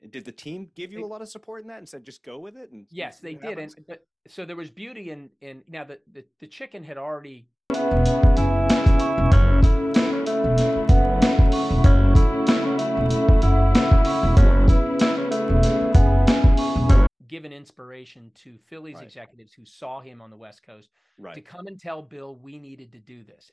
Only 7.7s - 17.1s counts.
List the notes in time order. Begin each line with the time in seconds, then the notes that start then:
Already playing: C#3 B3 C#4 E4 G#4 B4 G#5 C#6
7.73 B3 E5, closed hi-hat
7.91 E1
8.05 C#4, closed hi-hat
8.23 muted upright bass stroke, kick
8.36 F#1 E4 G#5, closed hi-hat
8.68 C#4, snare, closed hi-hat
8.86 kick, closed hi-hat
9.00 C#6, closed hi-hat
9.18 E1
9.31 F#1 C#3 F#3 A3 C#4 E4, kick, closed hi-hat
9.63 E4 A4, kick, closed hi-hat
9.94 E4, snare, closed hi-hat
10.12 C#4
10.26 A3 E5, closed hi-hat
10.44 E1
10.57 C#4, snare, closed hi-hat
10.76 muted upright bass stroke
10.89 F#1 B3 F#5, kick, closed hi-hat
11.20 C#4, snare, closed hi-hat
11.39 kick
11.52 C#6, open hi-hat
11.71 E1
11.84 F#1 C#4, kick, closed hi-hat
12.15 E4 A4, kick, closed hi-hat
12.47 E4, snare, closed hi-hat
12.65 C#4
12.78 A3 E5, closed hi-hat
12.97 E1
13.10 C#4, closed hi-hat
13.29 muted upright bass stroke, kick
13.42 F#1 E4 F#5, closed hi-hat
13.74 C#4, snare, closed hi-hat
13.91 kick
14.05 C#6, open hi-hat
14.23 E1
14.36 F#1 B3 C#4 G#4, kick, closed hi-hat
14.68 E4 B4, kick, closed hi-hat
14.99 E4, snare, closed hi-hat
15.17 C#4
15.31 A3 E5, closed hi-hat
15.49 E1
15.63 C#4, snare, closed hi-hat
15.81 muted upright bass stroke
15.94 F#1 B3 G#5, kick, closed hi-hat
16.27 C#4, snare, closed hi-hat
16.44 kick
16.57 C#6, open hi-hat
16.76 E1
16.89 F#1 C#4, kick, closed hi-hat